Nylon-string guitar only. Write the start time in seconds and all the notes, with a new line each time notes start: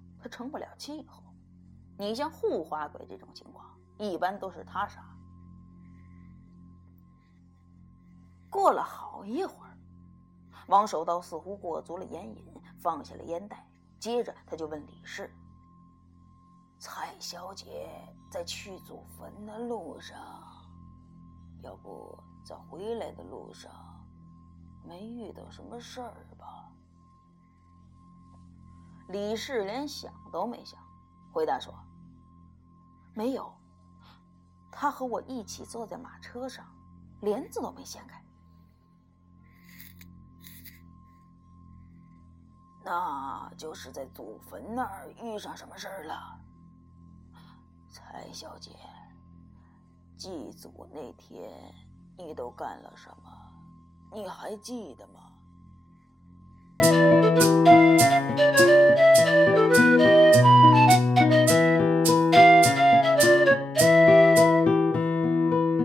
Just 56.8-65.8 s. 56.82 E3
57.11 E4
57.40 G4
57.71 E4
58.00 C#3
58.29 C#4
58.59 F4
58.89 C#4
59.18 E3
59.47 G4
59.77 B3
60.05 G4
60.34 B2
60.63 D#4
60.91 F#4
61.20 D#4
61.50 E3
61.79 G4
62.08 B4
62.36 G4
62.65 C#3
62.92 C#4
63.23 F4
63.51 C#4
63.81 E3
64.08 G4
64.37 B4
64.66 G4
64.94 E3
65.23 B3
65.51 B4
65.79 B3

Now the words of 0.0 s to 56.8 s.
他成不了气候。你像护花鬼这种情况，一般都是他杀。过了好一会儿，王守道似乎过足了烟瘾，放下了烟袋。接着他就问李氏：“蔡小姐在去祖坟的路上，要不在回来的路上没遇到什么事儿吧？”李氏连想都没想，回答说：“没有，他和我一起坐在马车上，帘子都没掀开。”那就是在祖坟那儿遇上什么事儿了，蔡小姐。祭祖那天你都干了什么？你还记得吗？